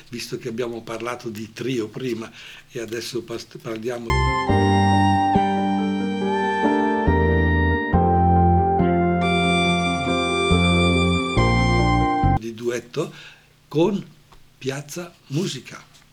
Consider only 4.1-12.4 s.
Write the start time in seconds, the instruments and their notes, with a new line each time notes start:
Already playing: grand piano F1 F2 G3 C4 F4 C5, fretless electric bass C2, felt piano F3 C4 F4 G4, clarinet A5, violin C6
4.27 felt piano C4
4.47 grand piano G1 G2 A#3 D4 G4 A#4, fretless electric bass G2, felt piano G3, clarinet G5, violin A#5
4.92 felt piano D4
5.35 fretless electric bass G3, violin G5
5.57 felt piano D4
5.78 felt piano A4
6.00 felt piano A#3
6.21 felt piano G3, clarinet A5
6.43 felt piano A#3
6.63 grand piano A3 D4 G4 A#4, felt piano D4
7.06 fretless electric bass E2, grand piano A#3 D4 G4 A#4, felt piano A#3, clarinet A#5
7.28 felt piano D4
7.71 felt piano A#3
7.92 grand piano F1 F2 F3 C4 G4 C5, fretless electric bass F2, felt piano F3, clarinet G5
8.14 felt piano C4
8.35 felt piano F4
8.57 felt piano G4
8.79 fretless electric bass F3, felt piano C4, clarinet F5
9.00 felt piano F4
9.22 felt piano G4, violin D6
9.43 felt piano C4
9.65 felt piano F3
9.86 felt piano C4
10.06 grand piano F3 C4 G4 C5, felt piano F4, violin D6
10.29 felt piano G4
10.50 fretless electric bass F2, grand piano F3 C4 G4 A4, felt piano C4
10.72 felt piano F4
10.93 felt piano G4
11.15 felt piano C4
11.35 fretless electric bass A#1, grand piano A#1 A#2 F3 D4 A#4 C5, felt piano F3, clarinet G5, violin C6
11.58 felt piano C4
11.79 felt piano D4
12.00 felt piano A#4
12.23 fretless electric bass F#1, felt piano C4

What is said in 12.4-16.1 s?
di duetto, con Piazza Musica.